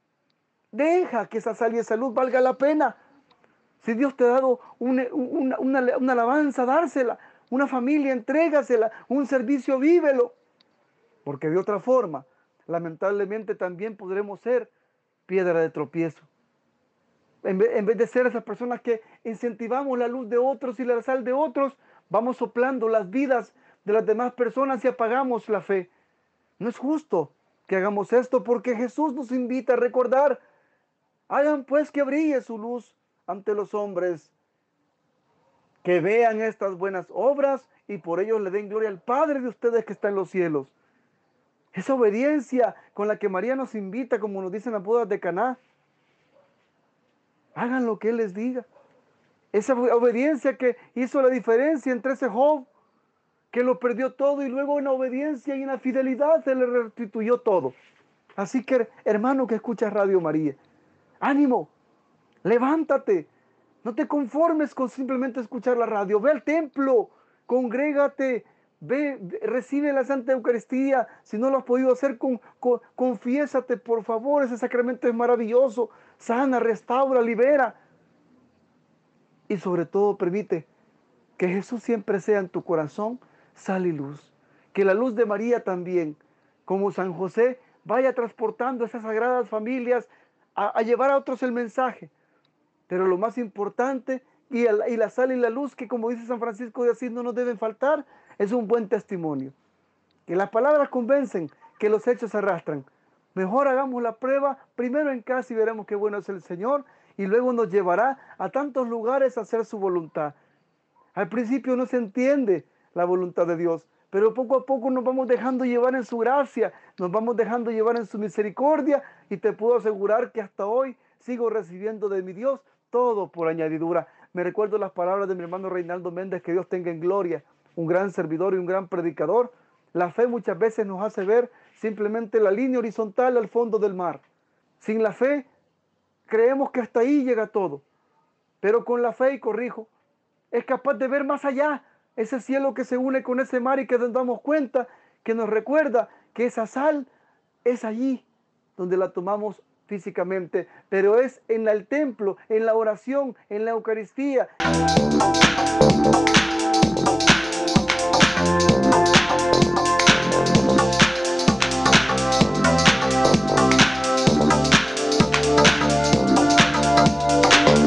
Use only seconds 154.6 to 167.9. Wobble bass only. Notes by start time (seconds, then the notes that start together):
154.97 D2
155.81 D2
156.83 F1
158.69 C2
159.53 F1
160.08 F1
160.32 F1
160.55 C2
162.41 G1
163.25 G1
164.27 D2
166.13 C2
167.67 D2